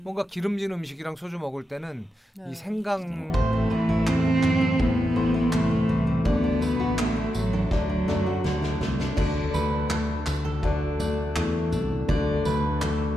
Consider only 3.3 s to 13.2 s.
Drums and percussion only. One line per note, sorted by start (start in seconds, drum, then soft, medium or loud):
3.34 kick loud
4.07 clap medium
4.43 clap medium
4.80 kick loud
5.53 clap loud
6.25 kick loud
6.62 tambourine medium
6.98 clap loud
7.34 tambourine medium
7.71 kick loud
7.71 snare medium
8.08 snare medium
8.45 snare medium
8.63 snare medium
8.82 snare medium
9.00 snare medium
9.18 kick loud
9.18 crash medium
9.54 tambourine medium
9.90 clap loud
10.26 clap medium
10.26 tambourine medium
10.63 kick medium
11.00 tambourine medium
11.36 clap loud
11.73 tambourine medium
12.09 kick loud
12.45 tambourine medium
12.82 clap loud